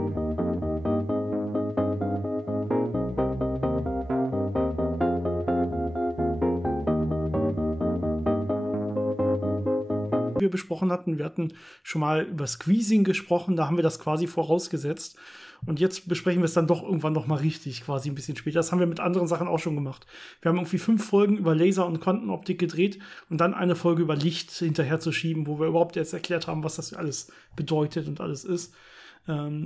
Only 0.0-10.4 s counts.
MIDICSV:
0, 0, Header, 1, 3, 480
1, 0, Start_track
1, 0, Tempo, 464037
1, 1365, Time_signature, 4, 2, 24, 8
1, 10754, End_track
2, 0, Start_track
2, 0, Title_t, "Reed electric piano"
2, 0, Program_c, 0, 4
2, 0, Note_on_c, 0, 51, 70
2, 128, Note_off_c, 0, 51, 0
2, 174, Note_on_c, 0, 63, 73
2, 175, Note_on_c, 0, 67, 78
2, 179, Note_on_c, 0, 58, 88
2, 179, Note_on_c, 0, 75, 93
2, 312, Note_off_c, 0, 63, 0
2, 312, Note_off_c, 0, 67, 0
2, 314, Note_off_c, 0, 58, 0
2, 314, Note_off_c, 0, 75, 0
2, 393, Note_on_c, 0, 75, 101
2, 396, Note_on_c, 0, 67, 87
2, 397, Note_on_c, 0, 58, 89
2, 397, Note_on_c, 0, 63, 83
2, 542, Note_off_c, 0, 75, 0
2, 543, Note_off_c, 0, 58, 0
2, 543, Note_off_c, 0, 63, 0
2, 543, Note_off_c, 0, 67, 0
2, 641, Note_on_c, 0, 58, 87
2, 641, Note_on_c, 0, 63, 78
2, 644, Note_on_c, 0, 75, 87
2, 647, Note_on_c, 0, 67, 83
2, 785, Note_off_c, 0, 58, 0
2, 785, Note_off_c, 0, 63, 0
2, 787, Note_off_c, 0, 75, 0
2, 788, Note_off_c, 0, 67, 0
2, 878, Note_on_c, 0, 67, 108
2, 879, Note_on_c, 0, 58, 115
2, 880, Note_on_c, 0, 63, 101
2, 883, Note_on_c, 0, 75, 125
2, 1023, Note_off_c, 0, 67, 0
2, 1024, Note_off_c, 0, 58, 0
2, 1025, Note_off_c, 0, 63, 0
2, 1026, Note_off_c, 0, 75, 0
2, 1124, Note_on_c, 0, 44, 86
2, 1127, Note_on_c, 0, 63, 86
2, 1129, Note_on_c, 0, 60, 98
2, 1131, Note_on_c, 0, 68, 88
2, 1131, Note_on_c, 0, 75, 111
2, 1510, Note_off_c, 0, 63, 0
2, 1511, Note_off_c, 0, 60, 0
2, 1512, Note_off_c, 0, 68, 0
2, 1512, Note_off_c, 0, 75, 0
2, 1597, Note_on_c, 0, 60, 98
2, 1603, Note_on_c, 0, 75, 106
2, 1605, Note_on_c, 0, 63, 84
2, 1605, Note_on_c, 0, 68, 87
2, 1743, Note_off_c, 0, 60, 0
2, 1746, Note_off_c, 0, 75, 0
2, 1747, Note_off_c, 0, 63, 0
2, 1747, Note_off_c, 0, 68, 0
2, 1803, Note_off_c, 0, 44, 0
2, 1833, Note_on_c, 0, 60, 126
2, 1835, Note_on_c, 0, 75, 127
2, 1836, Note_on_c, 0, 63, 117
2, 1839, Note_on_c, 0, 68, 114
2, 1981, Note_off_c, 0, 60, 0
2, 1982, Note_off_c, 0, 63, 0
2, 1982, Note_off_c, 0, 75, 0
2, 1984, Note_off_c, 0, 68, 0
2, 2073, Note_on_c, 0, 60, 83
2, 2075, Note_on_c, 0, 63, 84
2, 2077, Note_on_c, 0, 68, 75
2, 2083, Note_on_c, 0, 77, 99
2, 2221, Note_off_c, 0, 60, 0
2, 2222, Note_off_c, 0, 63, 0
2, 2223, Note_off_c, 0, 68, 0
2, 2226, Note_off_c, 0, 77, 0
2, 2316, Note_on_c, 0, 63, 81
2, 2317, Note_on_c, 0, 60, 82
2, 2318, Note_on_c, 0, 68, 86
2, 2323, Note_on_c, 0, 75, 87
2, 2462, Note_off_c, 0, 63, 0
2, 2463, Note_off_c, 0, 60, 0
2, 2463, Note_off_c, 0, 68, 0
2, 2466, Note_off_c, 0, 75, 0
2, 2557, Note_on_c, 0, 60, 80
2, 2558, Note_on_c, 0, 63, 75
2, 2563, Note_on_c, 0, 75, 92
2, 2567, Note_on_c, 0, 68, 76
2, 2703, Note_off_c, 0, 60, 0
2, 2703, Note_off_c, 0, 63, 0
2, 2706, Note_off_c, 0, 75, 0
2, 2707, Note_off_c, 0, 68, 0
2, 2798, Note_on_c, 0, 60, 122
2, 2799, Note_on_c, 0, 68, 120
2, 2802, Note_on_c, 0, 63, 108
2, 2802, Note_on_c, 0, 70, 127
2, 2943, Note_off_c, 0, 60, 0
2, 2943, Note_off_c, 0, 68, 0
2, 2945, Note_off_c, 0, 63, 0
2, 2945, Note_off_c, 0, 70, 0
2, 3041, Note_on_c, 0, 63, 80
2, 3044, Note_on_c, 0, 68, 82
2, 3045, Note_on_c, 0, 60, 90
2, 3045, Note_on_c, 0, 75, 98
2, 3184, Note_off_c, 0, 63, 0
2, 3186, Note_off_c, 0, 60, 0
2, 3186, Note_off_c, 0, 68, 0
2, 3186, Note_off_c, 0, 75, 0
2, 3288, Note_on_c, 0, 70, 110
2, 3290, Note_on_c, 0, 60, 121
2, 3293, Note_on_c, 0, 67, 114
2, 3296, Note_on_c, 0, 75, 127
2, 3297, Note_on_c, 0, 48, 88
2, 3428, Note_off_c, 0, 70, 0
2, 3429, Note_off_c, 0, 60, 0
2, 3430, Note_off_c, 0, 67, 0
2, 3432, Note_off_c, 0, 75, 0
2, 3525, Note_on_c, 0, 60, 98
2, 3528, Note_on_c, 0, 67, 91
2, 3528, Note_on_c, 0, 75, 113
2, 3530, Note_on_c, 0, 70, 78
2, 3666, Note_off_c, 0, 60, 0
2, 3668, Note_off_c, 0, 67, 0
2, 3668, Note_off_c, 0, 75, 0
2, 3669, Note_off_c, 0, 70, 0
2, 3753, Note_on_c, 0, 67, 104
2, 3757, Note_on_c, 0, 75, 127
2, 3759, Note_on_c, 0, 70, 103
2, 3760, Note_on_c, 0, 60, 122
2, 3900, Note_off_c, 0, 67, 0
2, 3902, Note_off_c, 0, 75, 0
2, 3903, Note_off_c, 0, 70, 0
2, 3904, Note_off_c, 0, 60, 0
2, 3969, Note_off_c, 0, 48, 0
2, 3988, Note_on_c, 0, 60, 90
2, 3992, Note_on_c, 0, 67, 73
2, 3994, Note_on_c, 0, 70, 81
2, 3994, Note_on_c, 0, 77, 89
2, 4137, Note_off_c, 0, 60, 0
2, 4139, Note_off_c, 0, 67, 0
2, 4141, Note_off_c, 0, 70, 0
2, 4141, Note_off_c, 0, 77, 0
2, 4242, Note_on_c, 0, 67, 85
2, 4245, Note_on_c, 0, 60, 83
2, 4245, Note_on_c, 0, 70, 86
2, 4248, Note_on_c, 0, 77, 93
2, 4385, Note_off_c, 0, 67, 0
2, 4386, Note_off_c, 0, 60, 0
2, 4386, Note_off_c, 0, 70, 0
2, 4388, Note_off_c, 0, 77, 0
2, 4472, Note_on_c, 0, 60, 88
2, 4473, Note_on_c, 0, 70, 77
2, 4474, Note_on_c, 0, 67, 86
2, 4479, Note_on_c, 0, 75, 91
2, 4619, Note_off_c, 0, 60, 0
2, 4620, Note_off_c, 0, 70, 0
2, 4621, Note_off_c, 0, 67, 0
2, 4623, Note_off_c, 0, 75, 0
2, 4709, Note_on_c, 0, 60, 127
2, 4711, Note_on_c, 0, 70, 108
2, 4712, Note_on_c, 0, 67, 116
2, 4715, Note_on_c, 0, 75, 127
2, 4858, Note_off_c, 0, 60, 0
2, 4859, Note_off_c, 0, 70, 0
2, 4860, Note_off_c, 0, 67, 0
2, 4861, Note_off_c, 0, 75, 0
2, 4947, Note_on_c, 0, 70, 78
2, 4948, Note_on_c, 0, 67, 82
2, 4949, Note_on_c, 0, 60, 84
2, 4951, Note_on_c, 0, 75, 99
2, 5097, Note_off_c, 0, 70, 0
2, 5098, Note_off_c, 0, 60, 0
2, 5098, Note_off_c, 0, 67, 0
2, 5099, Note_off_c, 0, 75, 0
2, 5178, Note_on_c, 0, 65, 119
2, 5181, Note_on_c, 0, 60, 119
2, 5182, Note_on_c, 0, 77, 127
2, 5187, Note_on_c, 0, 68, 103
2, 5332, Note_off_c, 0, 65, 0
2, 5334, Note_off_c, 0, 60, 0
2, 5335, Note_off_c, 0, 77, 0
2, 5337, Note_off_c, 0, 68, 0
2, 5431, Note_on_c, 0, 60, 100
2, 5432, Note_on_c, 0, 68, 92
2, 5433, Note_on_c, 0, 75, 106
2, 5435, Note_on_c, 0, 65, 85
2, 5579, Note_off_c, 0, 60, 0
2, 5580, Note_off_c, 0, 68, 0
2, 5580, Note_off_c, 0, 75, 0
2, 5581, Note_off_c, 0, 65, 0
2, 5670, Note_on_c, 0, 60, 127
2, 5670, Note_on_c, 0, 65, 116
2, 5670, Note_on_c, 0, 77, 127
2, 5672, Note_on_c, 0, 68, 102
2, 5818, Note_off_c, 0, 60, 0
2, 5819, Note_off_c, 0, 65, 0
2, 5819, Note_off_c, 0, 68, 0
2, 5819, Note_off_c, 0, 77, 0
2, 5918, Note_on_c, 0, 60, 86
2, 5921, Note_on_c, 0, 77, 91
2, 5922, Note_on_c, 0, 65, 72
2, 5922, Note_on_c, 0, 68, 69
2, 6063, Note_off_c, 0, 60, 0
2, 6064, Note_off_c, 0, 65, 0
2, 6064, Note_off_c, 0, 77, 0
2, 6065, Note_off_c, 0, 68, 0
2, 6156, Note_on_c, 0, 60, 85
2, 6159, Note_on_c, 0, 77, 101
2, 6162, Note_on_c, 0, 68, 86
2, 6165, Note_on_c, 0, 65, 86
2, 6302, Note_off_c, 0, 60, 0
2, 6303, Note_off_c, 0, 77, 0
2, 6305, Note_off_c, 0, 68, 0
2, 6306, Note_off_c, 0, 65, 0
2, 6396, Note_on_c, 0, 60, 81
2, 6399, Note_on_c, 0, 65, 87
2, 6399, Note_on_c, 0, 68, 81
2, 6403, Note_on_c, 0, 77, 87
2, 6542, Note_off_c, 0, 60, 0
2, 6543, Note_off_c, 0, 65, 0
2, 6543, Note_off_c, 0, 68, 0
2, 6545, Note_off_c, 0, 77, 0
2, 6636, Note_on_c, 0, 60, 107
2, 6636, Note_on_c, 0, 68, 108
2, 6639, Note_on_c, 0, 65, 99
2, 6639, Note_on_c, 0, 70, 127
2, 6781, Note_off_c, 0, 68, 0
2, 6782, Note_off_c, 0, 60, 0
2, 6783, Note_off_c, 0, 65, 0
2, 6783, Note_off_c, 0, 70, 0
2, 6873, Note_on_c, 0, 65, 76
2, 6876, Note_on_c, 0, 68, 85
2, 6878, Note_on_c, 0, 79, 101
2, 6879, Note_on_c, 0, 60, 87
2, 7020, Note_off_c, 0, 65, 0
2, 7022, Note_off_c, 0, 68, 0
2, 7023, Note_off_c, 0, 60, 0
2, 7023, Note_off_c, 0, 79, 0
2, 7106, Note_on_c, 0, 58, 113
2, 7109, Note_on_c, 0, 51, 80
2, 7110, Note_on_c, 0, 67, 115
2, 7110, Note_on_c, 0, 75, 127
2, 7114, Note_on_c, 0, 63, 108
2, 7257, Note_off_c, 0, 58, 0
2, 7259, Note_off_c, 0, 67, 0
2, 7259, Note_off_c, 0, 75, 0
2, 7261, Note_off_c, 0, 63, 0
2, 7349, Note_on_c, 0, 58, 97
2, 7350, Note_on_c, 0, 63, 79
2, 7357, Note_on_c, 0, 67, 85
2, 7358, Note_on_c, 0, 75, 103
2, 7498, Note_off_c, 0, 58, 0
2, 7499, Note_off_c, 0, 63, 0
2, 7502, Note_off_c, 0, 67, 0
2, 7503, Note_off_c, 0, 75, 0
2, 7588, Note_on_c, 0, 63, 117
2, 7591, Note_on_c, 0, 73, 127
2, 7592, Note_on_c, 0, 58, 113
2, 7595, Note_on_c, 0, 67, 116
2, 7738, Note_off_c, 0, 63, 0
2, 7739, Note_off_c, 0, 73, 0
2, 7740, Note_off_c, 0, 58, 0
2, 7741, Note_off_c, 0, 67, 0
2, 7795, Note_off_c, 0, 51, 0
2, 7831, Note_on_c, 0, 63, 84
2, 7833, Note_on_c, 0, 58, 83
2, 7835, Note_on_c, 0, 67, 85
2, 7838, Note_on_c, 0, 75, 96
2, 7979, Note_off_c, 0, 63, 0
2, 7980, Note_off_c, 0, 58, 0
2, 7981, Note_off_c, 0, 67, 0
2, 7983, Note_off_c, 0, 75, 0
2, 8071, Note_on_c, 0, 63, 87
2, 8075, Note_on_c, 0, 58, 85
2, 8075, Note_on_c, 0, 75, 102
2, 8076, Note_on_c, 0, 67, 74
2, 8219, Note_off_c, 0, 63, 0
2, 8221, Note_off_c, 0, 58, 0
2, 8221, Note_off_c, 0, 75, 0
2, 8222, Note_off_c, 0, 67, 0
2, 8300, Note_on_c, 0, 58, 94
2, 8300, Note_on_c, 0, 63, 78
2, 8303, Note_on_c, 0, 67, 77
2, 8305, Note_on_c, 0, 75, 91
2, 8454, Note_off_c, 0, 58, 0
2, 8454, Note_off_c, 0, 63, 0
2, 8455, Note_off_c, 0, 67, 0
2, 8456, Note_off_c, 0, 75, 0
2, 8542, Note_on_c, 0, 63, 96
2, 8546, Note_on_c, 0, 67, 115
2, 8547, Note_on_c, 0, 58, 110
2, 8550, Note_on_c, 0, 75, 127
2, 8695, Note_off_c, 0, 63, 0
2, 8697, Note_off_c, 0, 67, 0
2, 8698, Note_off_c, 0, 58, 0
2, 8699, Note_off_c, 0, 75, 0
2, 8787, Note_on_c, 0, 44, 88
2, 8787, Note_on_c, 0, 75, 107
2, 8788, Note_on_c, 0, 63, 88
2, 8790, Note_on_c, 0, 60, 91
2, 8793, Note_on_c, 0, 68, 89
2, 9180, Note_off_c, 0, 63, 0
2, 9180, Note_off_c, 0, 75, 0
2, 9181, Note_off_c, 0, 60, 0
2, 9182, Note_off_c, 0, 68, 0
2, 9263, Note_on_c, 0, 60, 92
2, 9271, Note_on_c, 0, 63, 81
2, 9273, Note_on_c, 0, 68, 81
2, 9274, Note_on_c, 0, 72, 100
2, 9416, Note_off_c, 0, 60, 0
2, 9419, Note_off_c, 0, 63, 0
2, 9421, Note_off_c, 0, 68, 0
2, 9421, Note_off_c, 0, 72, 0
2, 9474, Note_off_c, 0, 44, 0
2, 9505, Note_on_c, 0, 60, 117
2, 9507, Note_on_c, 0, 63, 99
2, 9509, Note_on_c, 0, 72, 127
2, 9512, Note_on_c, 0, 68, 102
2, 9657, Note_off_c, 0, 60, 0
2, 9658, Note_off_c, 0, 63, 0
2, 9659, Note_off_c, 0, 72, 0
2, 9660, Note_off_c, 0, 68, 0
2, 9745, Note_on_c, 0, 60, 85
2, 9745, Note_on_c, 0, 63, 79
2, 9750, Note_on_c, 0, 75, 103
2, 9752, Note_on_c, 0, 68, 85
2, 9896, Note_off_c, 0, 63, 0
2, 9897, Note_off_c, 0, 60, 0
2, 9899, Note_off_c, 0, 75, 0
2, 9900, Note_off_c, 0, 68, 0
2, 9987, Note_on_c, 0, 63, 75
2, 9992, Note_on_c, 0, 60, 95
2, 9994, Note_on_c, 0, 68, 91
2, 9998, Note_on_c, 0, 72, 99
2, 10138, Note_off_c, 0, 63, 0
2, 10140, Note_off_c, 0, 60, 0
2, 10141, Note_off_c, 0, 68, 0
2, 10143, Note_off_c, 0, 72, 0
2, 10239, Note_on_c, 0, 60, 84
2, 10240, Note_on_c, 0, 68, 88
2, 10242, Note_on_c, 0, 63, 77
2, 10242, Note_on_c, 0, 75, 95
2, 10384, Note_off_c, 0, 60, 0
2, 10384, Note_off_c, 0, 68, 0
2, 10385, Note_off_c, 0, 63, 0
2, 10385, Note_off_c, 0, 75, 0
2, 10469, Note_on_c, 0, 68, 110
2, 10474, Note_on_c, 0, 60, 114
2, 10475, Note_on_c, 0, 63, 107
2, 10476, Note_on_c, 0, 75, 127
2, 10619, Note_off_c, 0, 68, 0
2, 10622, Note_off_c, 0, 60, 0
2, 10622, Note_off_c, 0, 63, 0
2, 10622, Note_off_c, 0, 75, 0
2, 10711, Note_on_c, 0, 60, 93
2, 10712, Note_on_c, 0, 68, 81
2, 10715, Note_on_c, 0, 72, 93
2, 10716, Note_on_c, 0, 63, 83
2, 10754, Note_off_c, 0, 60, 0
2, 10754, Note_off_c, 0, 63, 0
2, 10754, Note_off_c, 0, 68, 0
2, 10754, Note_off_c, 0, 72, 0
2, 10754, End_track
3, 0, Start_track
3, 0, Title_t, "Tine electric piano"
3, 0, Program_c, 1, 4
3, 0, Note_on_c, 1, 43, 99
3, 108, Note_off_c, 1, 43, 0
3, 157, Note_on_c, 1, 39, 95
3, 347, Note_off_c, 1, 39, 0
3, 400, Note_on_c, 1, 41, 110
3, 588, Note_off_c, 1, 41, 0
3, 643, Note_on_c, 1, 39, 98
3, 830, Note_off_c, 1, 39, 0
3, 885, Note_on_c, 1, 43, 91
3, 1071, Note_off_c, 1, 43, 0
3, 1130, Note_on_c, 1, 44, 99
3, 1314, Note_off_c, 1, 44, 0
3, 1366, Note_on_c, 1, 44, 114
3, 1738, Note_off_c, 1, 44, 0
3, 1839, Note_on_c, 1, 43, 99
3, 2028, Note_off_c, 1, 43, 0
3, 2082, Note_on_c, 1, 43, 93
3, 2269, Note_off_c, 1, 43, 0
3, 2443, Note_on_c, 1, 44, 53
3, 2491, Note_off_c, 1, 44, 0
3, 2559, Note_on_c, 1, 44, 105
3, 2747, Note_off_c, 1, 44, 0
3, 2796, Note_on_c, 1, 46, 101
3, 2985, Note_off_c, 1, 46, 0
3, 3036, Note_on_c, 1, 35, 103
3, 3225, Note_off_c, 1, 35, 0
3, 3275, Note_on_c, 1, 36, 111
3, 3651, Note_off_c, 1, 36, 0
3, 3756, Note_on_c, 1, 39, 107
3, 3945, Note_off_c, 1, 39, 0
3, 3998, Note_on_c, 1, 36, 87
3, 4186, Note_off_c, 1, 36, 0
3, 4237, Note_on_c, 1, 48, 122
3, 4426, Note_off_c, 1, 48, 0
3, 4473, Note_on_c, 1, 43, 98
3, 4663, Note_off_c, 1, 43, 0
3, 4709, Note_on_c, 1, 39, 93
3, 4901, Note_off_c, 1, 39, 0
3, 4951, Note_on_c, 1, 40, 111
3, 5142, Note_off_c, 1, 40, 0
3, 5188, Note_on_c, 1, 41, 101
3, 5566, Note_off_c, 1, 41, 0
3, 5665, Note_on_c, 1, 41, 95
3, 5858, Note_off_c, 1, 41, 0
3, 5906, Note_on_c, 1, 39, 87
3, 6099, Note_off_c, 1, 39, 0
3, 6275, Note_on_c, 1, 39, 46
3, 6325, Note_off_c, 1, 39, 0
3, 6392, Note_on_c, 1, 39, 102
3, 6583, Note_off_c, 1, 39, 0
3, 6638, Note_on_c, 1, 41, 94
3, 6826, Note_off_c, 1, 41, 0
3, 6868, Note_on_c, 1, 38, 107
3, 7060, Note_off_c, 1, 38, 0
3, 7118, Note_on_c, 1, 39, 111
3, 7591, Note_on_c, 1, 43, 100
3, 7601, Note_off_c, 1, 39, 0
3, 7782, Note_off_c, 1, 43, 0
3, 7834, Note_on_c, 1, 39, 89
3, 8024, Note_off_c, 1, 39, 0
3, 8074, Note_on_c, 1, 41, 105
3, 8264, Note_off_c, 1, 41, 0
3, 8312, Note_on_c, 1, 39, 100
3, 8503, Note_off_c, 1, 39, 0
3, 8552, Note_on_c, 1, 43, 98
3, 8743, Note_off_c, 1, 43, 0
3, 8793, Note_on_c, 1, 44, 113
3, 8983, Note_off_c, 1, 44, 0
3, 9028, Note_on_c, 1, 44, 117
3, 9407, Note_off_c, 1, 44, 0
3, 9510, Note_on_c, 1, 43, 86
3, 9702, Note_off_c, 1, 43, 0
3, 9759, Note_on_c, 1, 43, 85
3, 9947, Note_off_c, 1, 43, 0
3, 10125, Note_on_c, 1, 44, 49
3, 10173, Note_off_c, 1, 44, 0
3, 10245, Note_on_c, 1, 44, 96
3, 10431, Note_off_c, 1, 44, 0
3, 10482, Note_on_c, 1, 46, 82
3, 10670, Note_off_c, 1, 46, 0
3, 10754, End_track
0, 0, End_of_file